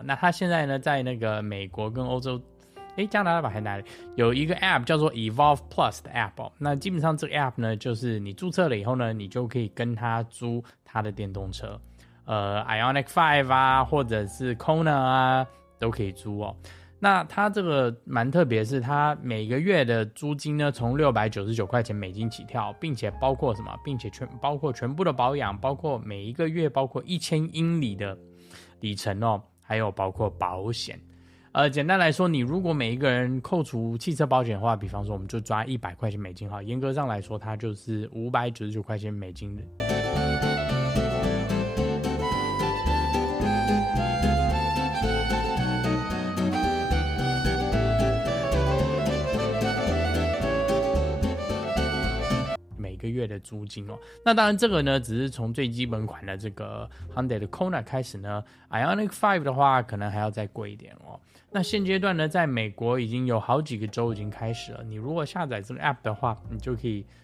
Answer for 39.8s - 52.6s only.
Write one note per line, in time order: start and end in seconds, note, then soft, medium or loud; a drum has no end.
39.80 40.03 A1 medium
39.80 40.18 D5 medium
39.89 39.98 D3 medium
39.89 39.98 A3 loud
39.89 39.99 C4 medium
39.89 39.99 F#4 loud
39.89 39.99 A4 medium
40.04 40.15 C4 soft
40.04 40.15 F#4 medium
40.04 40.15 A4 medium
40.13 40.35 D2 medium
40.13 40.33 D3 medium
40.13 40.34 A3 medium
40.13 40.34 C4 medium
40.13 40.34 F#4 medium
40.13 40.34 A4 medium
40.13 40.41 F#5 medium
40.41 40.64 D2 medium
40.41 40.52 D3 medium
40.41 40.52 A3 medium
40.41 40.52 C4 medium
40.41 40.52 F#4 medium
40.41 40.52 A4 medium
40.41 40.59 F#5 medium
40.57 40.71 E5 medium
40.68 40.91 C2 medium
40.68 40.87 D3 medium
40.68 40.87 A3 medium
40.68 40.87 C4 medium
40.68 40.87 F#4 medium
40.68 40.87 A4 medium
40.68 40.98 D5 medium
40.95 41.18 B1 medium
40.95 41.06 D3 medium
40.95 41.06 A3 medium
40.95 41.06 C4 medium
40.95 41.06 F#4 loud
40.95 41.06 A4 medium
40.95 41.25 E5 medium
41.10 41.23 C4 soft
41.10 41.23 F#4 medium
41.10 41.22 A4 medium
41.22 41.66 A1 medium
41.22 41.41 E3 medium
41.22 41.41 G3 medium
41.22 41.41 C4 medium
41.22 41.42 E4 medium
41.22 41.42 A4 medium
41.22 41.49 D5 medium
41.49 41.60 E3 medium
41.49 41.60 G3 medium
41.49 41.60 C4 medium
41.49 41.60 E4 medium
41.49 41.60 A4 medium
41.49 41.89 C5 medium
41.77 42.20 D2 medium
41.77 41.95 D3 medium
41.77 41.95 A3 medium
41.77 41.95 C4 medium
41.77 41.95 F#4 medium
41.77 41.95 A4 medium
42.03 42.14 D3 medium
42.03 42.14 A3 medium
42.03 42.14 C4 medium
42.03 42.14 F#4 medium
42.03 42.14 A4 loud
42.19 42.31 C4 soft
42.19 42.31 F#4 medium
42.19 42.30 A4 medium
42.19 42.64 B5 medium
42.31 42.74 G1 medium
42.31 42.49 D3 medium
42.31 42.50 F3 medium
42.31 42.50 B3 medium
42.31 42.50 D4 medium
42.31 42.50 G4 medium
42.59 42.69 D3 medium
42.59 42.69 F3 medium
42.59 42.69 B3 medium
42.59 42.69 D4 medium
42.59 42.69 G4 loud
42.59 42.75 A5 medium
42.75 42.80 A5 medium
42.84 43.28 D2 medium
42.84 43.04 D3 medium
42.84 43.04 F3 medium
42.84 43.04 B3 medium
42.84 43.04 D4 medium
42.84 43.04 G4 medium
42.84 43.25 A5 loud
43.13 43.23 D3 medium
43.13 43.23 F3 medium
43.13 43.23 B3 medium
43.13 43.23 D4 medium
43.13 43.23 G4 loud
43.28 43.40 B3 soft
43.28 43.40 D4 medium
43.28 43.39 G4 medium
43.40 43.83 G#1 medium
43.40 43.58 D3 medium
43.40 43.58 G#3 medium
43.40 43.58 B3 medium
43.40 43.58 F4 medium
43.40 43.59 G#4 medium
43.44 43.92 G5 medium
43.67 43.77 D3 medium
43.67 43.77 G#3 medium
43.67 43.77 B3 medium
43.67 43.77 F4 medium
43.67 43.77 G#4 medium
43.94 44.16 B1 medium
43.94 44.12 D3 medium
43.94 44.13 G#3 medium
43.94 44.13 B3 medium
43.94 44.13 F4 medium
43.94 44.13 G#4 medium
43.98 44.46 F5 medium
44.20 44.43 C#2 medium
44.20 44.31 D3 medium
44.20 44.31 G#3 medium
44.20 44.32 B3 medium
44.20 44.32 F4 medium
44.20 44.32 G#4 loud
44.37 44.48 B3 soft
44.37 44.48 F4 medium
44.37 44.47 G#4 medium
44.48 44.91 D2 medium
44.48 44.66 D3 medium
44.48 44.67 A3 medium
44.48 44.67 C4 medium
44.48 44.67 F#4 medium
44.48 44.67 A4 medium
44.53 44.89 A5 medium
44.76 44.85 D3 medium
44.76 44.85 A3 medium
44.76 44.85 C4 medium
44.76 44.85 F#4 medium
44.76 44.86 A4 medium
44.94 45.03 G5 medium
45.01 45.44 A1 medium
45.01 45.20 D3 medium
45.01 45.20 A3 medium
45.01 45.20 C4 medium
45.01 45.20 F#4 medium
45.01 45.21 A4 medium
45.01 45.34 F#5 medium
45.29 45.39 D3 medium
45.29 45.39 A3 medium
45.29 45.39 C4 loud
45.29 45.39 F#4 loud
45.29 45.39 A4 loud
45.29 45.58 A5 medium
45.44 45.56 C4 medium
45.44 45.56 F#4 medium
45.44 45.55 A4 medium
45.56 45.99 B1 medium
45.56 45.74 B2 medium
45.56 45.74 F#3 medium
45.56 45.74 A3 medium
45.56 45.74 D#4 medium
45.56 45.74 F#4 medium
45.56 45.87 F#5 medium
45.83 45.93 B2 medium
45.83 45.93 F#3 medium
45.83 45.93 A3 medium
45.83 45.93 D#4 medium
45.83 45.93 F#4 medium
45.83 46.26 D#5 medium
46.09 46.52 F#2 medium
46.09 46.28 B2 medium
46.09 46.28 F#3 medium
46.09 46.28 A3 medium
46.09 46.28 D#4 medium
46.09 46.28 F#4 medium
46.37 46.46 B2 medium
46.37 46.47 F#3 loud
46.37 46.47 A3 medium
46.37 46.47 D#4 loud
46.37 46.47 F#4 medium
46.51 46.63 A3 soft
46.51 46.63 D#4 medium
46.51 46.63 F#4 medium
46.51 46.94 G5 loud
46.63 46.84 E2 medium
46.63 46.81 E3 medium
46.63 46.81 B3 medium
46.63 46.81 D4 medium
46.63 46.82 G4 medium
46.90 47.13 D2 medium
46.90 47.00 E3 medium
46.90 47.01 B3 medium
46.90 47.01 D4 medium
46.90 47.01 G4 medium
46.90 47.17 F#5 medium
47.17 47.40 C2 medium
47.17 47.36 E3 medium
47.17 47.36 B3 medium
47.17 47.36 D4 medium
47.17 47.36 G4 medium
47.17 47.57 F#5 loud
47.44 47.67 B1 medium
47.44 47.53 E3 medium
47.44 47.54 B3 medium
47.44 47.54 D4 medium
47.44 47.54 G4 loud
47.60 47.72 B3 soft
47.60 47.71 D4 medium
47.60 47.71 G4 medium
47.72 48.15 A1 medium
47.72 47.90 C#3 medium
47.72 47.90 E3 medium
47.72 47.90 A3 medium
47.72 47.90 C#4 medium
47.72 47.90 G4 medium
47.72 48.29 E5 medium
47.99 48.07 C#3 medium
47.99 48.08 E3 medium
47.99 48.08 A3 medium
47.99 48.08 C#4 medium
47.99 48.08 G4 loud
48.25 48.48 B1 medium
48.25 48.43 C#3 medium
48.25 48.43 E3 medium
48.25 48.44 A3 medium
48.25 48.44 C#4 medium
48.25 48.43 G4 medium
48.25 48.45 D5 medium
48.43 48.57 C#5 medium
48.51 48.75 C#2 medium
48.51 48.61 C#3 medium
48.51 48.61 E3 medium
48.51 48.61 A3 loud
48.51 48.61 C#4 medium
48.51 48.61 G4 loud
48.56 48.72 B4 medium
48.66 48.78 A3 soft
48.66 48.79 C#4 medium
48.66 48.78 G4 medium
48.71 49.00 C5 medium
48.78 49.22 D2 loud
48.78 48.97 D3 medium
48.78 48.97 A3 medium
48.78 48.97 C4 medium
48.78 48.97 F#4 medium
48.78 48.97 A4 medium
48.98 49.08 E5 medium
49.06 49.15 D3 medium
49.06 49.15 A3 medium
49.06 49.15 C4 medium
49.06 49.15 F#4 medium
49.06 49.15 A4 medium
49.11 49.23 D5 medium
49.26 49.35 C5 medium
49.32 49.76 A1 medium
49.32 49.51 D3 medium
49.32 49.51 A3 medium
49.32 49.51 C4 medium
49.32 49.52 F#4 medium
49.32 49.52 A4 medium
49.39 49.44 D5 medium
49.53 49.62 E5 medium
49.61 49.69 D3 medium
49.61 49.69 A3 loud
49.61 49.70 C4 loud
49.61 49.70 F#4 medium
49.61 49.70 A4 medium
49.61 49.76 F#5 medium
49.76 49.87 C4 medium
49.76 49.87 F#4 medium
49.76 49.87 A4 medium
49.76 49.93 D5 medium
49.86 50.30 E2 medium
49.86 50.05 E3 medium
49.86 50.05 B3 medium
49.86 50.05 D4 medium
49.86 50.05 G4 medium
49.92 50.06 E5 medium
50.04 50.15 F#5 medium
50.14 50.23 E3 medium
50.14 50.23 B3 medium
50.14 50.23 D4 medium
50.14 50.24 G4 loud
50.18 50.35 E5 medium
50.33 50.42 D5 medium
50.40 50.84 A1 medium
50.40 50.59 C#3 medium
50.40 50.59 E3 medium
50.40 50.60 A3 medium
50.40 50.60 C#4 medium
50.40 50.60 G4 medium
50.40 50.81 C#5 medium
50.68 50.77 C#3 medium
50.68 50.77 E3 medium
50.68 50.77 A3 medium
50.68 50.77 C#4 loud
50.68 50.78 G4 loud
50.83 50.94 A3 soft
50.83 50.95 C#4 medium
50.83 50.94 G4 medium
50.94 51.20 D2 medium
50.94 51.13 D3 medium
50.94 51.13 A3 medium
50.94 51.13 C4 medium
50.94 51.14 F#4 medium
50.94 51.14 A4 medium
51.21 51.48 E2 medium
51.21 51.31 D3 medium
51.21 51.31 A3 medium
51.21 51.32 C4 medium
51.21 51.32 F#4 medium
51.21 51.32 A4 medium
51.38 51.63 D5 medium
51.49 51.75 F#2 medium
51.49 51.67 D3 medium
51.49 51.67 A3 medium
51.49 51.67 C4 medium
51.49 51.68 F#4 medium
51.49 51.68 A4 medium
51.65 51.78 E5 medium
51.76 52.02 D2 medium
51.76 51.85 D3 medium
51.76 51.86 A3 medium
51.76 51.86 C4 medium
51.76 51.86 F#4 medium
51.76 51.86 A4 medium
51.76 52.18 F#5 medium
51.92 52.02 C4 soft
51.92 52.03 F#4 soft
51.92 52.03 A4 medium
52.02 52.29 A1 medium
52.02 52.21 D3 medium
52.02 52.21 A3 medium
52.02 52.21 C4 medium
52.02 52.22 F#4 medium
52.02 52.22 A4 medium
52.21 52.45 D5 medium
52.30 52.44 B1 medium
52.30 52.39 D3 medium
52.30 52.39 A3 medium
52.30 52.39 C4 medium
52.30 52.39 F#4 medium
52.30 52.40 A4 medium
52.46 52.56 E5 medium
52.46 muted upright bass stroke soft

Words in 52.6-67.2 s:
每个月的租金哦。那当然，这个呢只是从最基本款的这个 Hyundai 的 Kona 开始呢，Ioniq 5的话可能还要再贵一点哦。那现阶段呢，在美国已经有好几个州已经开始了，你如果下载这个 App 的话，你就可以